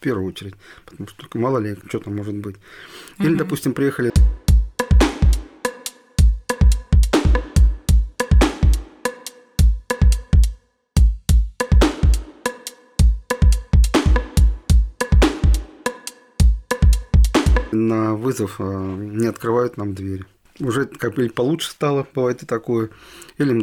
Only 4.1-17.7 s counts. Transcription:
\new DrumStaff \with { instrumentName = "Drums" } \drummode { \time 4/4 \tempo 4 = 141 <hh bd>8. <hh bd>16 r8 <hh ss>16 bd16 <hc hh sn>8 bd16 hh16 r8 <hh ss>8 | hh8. <hh bd>16 r8 <hh ss>16 bd16 hh8 bd16 hh16 <hc hh sn>16 bd16 ss8 | <hh bd>8. <hh bd>16 r8 <hh ss>16 bd16 <hc hh sn>8 bd16 hh16 r8 <hh ss>8 | hh8. <hh bd>16 r8 <hh ss>16 bd16 hh8 bd16 hh16 r4 |
<hh bd>8. <hh bd>16 r8 <hh ss>16 bd16 <hc hh sn>8 bd16 hh16 r8 <hh ss>8 | hh8. <hh bd>16 r8 <hh ss>16 bd16 hh8 bd16 hh16 <hc hh sn>16 bd16 ss8 | <hh bd>8. <hh bd>16 r8 <hh ss>16 bd16 <hc hh sn>8 bd16 hh16 r8 <hh ss>8 | hh8. <hh bd>16 r8 <hh ss>16 bd16 hh8 bd16 hh16 <hc hh sn>16 <hh bd>16 ss8 | }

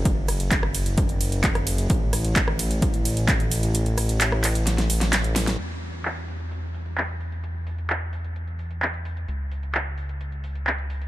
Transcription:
<<
  \new Staff \with { instrumentName = "Analog synth bass" } { \clef bass \time 4/4 \key a \lydian \tempo 4 = 130 fis,,1 | a,,1~ | a,,1 | e,1~ |
e,1 | cis,1 | }
  \new DrumStaff \with { instrumentName = "Drums" } \drummode { \time 4/4 <hh bd cymr>8 <hho cymr ss>16 hh16 <hc hh bd cymr>16 ss16 <hho cymr>16 hh16 <hh bd cymr>16 hh16 <hho cymr>16 hh16 <hc hh bd cymr>16 <hh ss>16 <hho cymr>16 hh16 | <hh bd cymr>8 <hho cymr ss>16 hh16 <hc hh bd cymr>16 ss16 <hho cymr>16 hh16 <hh bd cymr>16 hh16 <hho cymr>16 hh16 <hc hh bd cymr>16 hh16 <hho cymr>16 hh16 | <hh cymr>16 hh16 <hho cymr ss>16 hh16 <hc hh cymr>16 ss16 <hc hho cymr>16 hh16 <hh cymr sn>16 <hh sn>16 <hho cymr>16 <hh sn>16 <hc hh cymr sn>16 hh16 <hho cymr sn>16 <hh sn>16 | <cymc hh>8 hho16 hh16 <hc hh>8 hho16 hh16 hh16 hh16 hho16 hh16 <hc hh>16 hh16 hho16 hh16 |
hh8 hho16 hh16 <hc hh>8 hho16 hh16 hh16 hh16 hho16 hh16 <hc hh>16 hh16 hho16 hh16 | hh8 hho16 hh16 <hc hh>8 hho16 hh16 hh16 hh16 hho16 hh16 <hc hh>16 hh16 hho16 hh16 | }
>>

